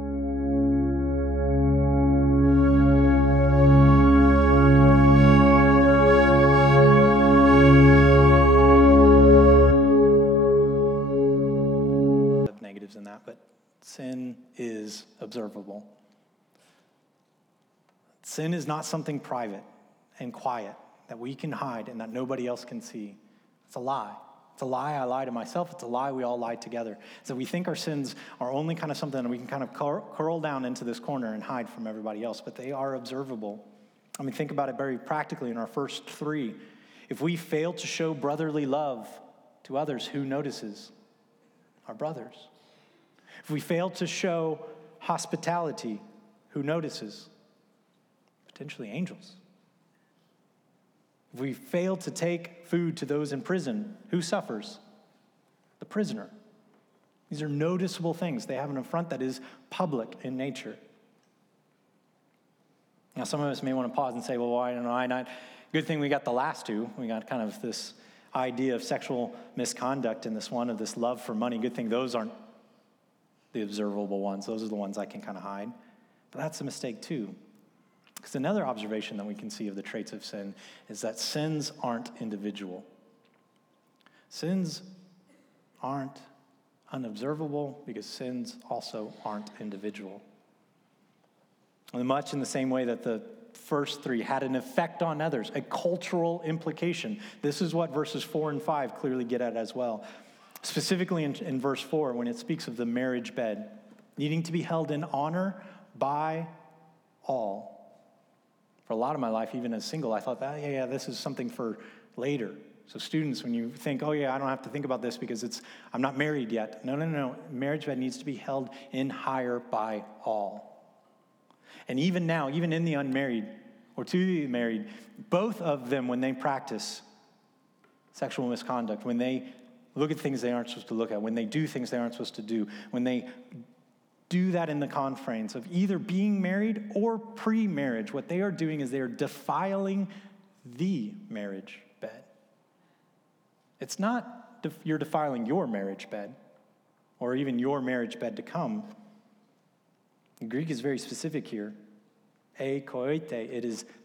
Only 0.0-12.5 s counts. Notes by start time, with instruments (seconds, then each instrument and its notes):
Already playing: synth drone C#2 C#3, ambient pad C#4 G#4 C#5
2.38 synth texture C#5
9.73 synth drone C#2 C#3, synth texture C#5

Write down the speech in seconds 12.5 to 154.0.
of negatives in that, but sin is observable. Sin is not something private and quiet that we can hide and that nobody else can see. It's a lie. It's a lie I lie to myself. It's a lie we all lie together. So we think our sins are only kind of something that we can kind of curl down into this corner and hide from everybody else, but they are observable. I mean, think about it very practically in our first three. If we fail to show brotherly love to others, who notices? Our brothers. If we fail to show hospitality, who notices? Potentially angels. If we fail to take food to those in prison, who suffers? The prisoner. These are noticeable things. They have an affront that is public in nature. Now, some of us may want to pause and say, well, why don't I not? Good thing we got the last two. We got kind of this idea of sexual misconduct and this one of this love for money. Good thing those aren't the observable ones. Those are the ones I can kind of hide. But that's a mistake, too. Because another observation that we can see of the traits of sin is that sins aren't individual. Sins aren't unobservable because sins also aren't individual. And much in the same way that the first three had an effect on others, a cultural implication. This is what verses four and five clearly get at as well. Specifically in, in verse four, when it speaks of the marriage bed needing to be held in honor by all for a lot of my life, even as single, I thought that, yeah, yeah, this is something for later. So, students, when you think, oh, yeah, I don't have to think about this because it's, I'm not married yet. No, no, no. Marriage bed needs to be held in higher by all. And even now, even in the unmarried or to the married, both of them, when they practice sexual misconduct, when they look at things they aren't supposed to look at, when they do things they aren't supposed to do, when they do that in the confines of either being married or pre marriage. What they are doing is they are defiling the marriage bed. It's not def- you're defiling your marriage bed or even your marriage bed to come. The Greek is very specific here. E koite, it is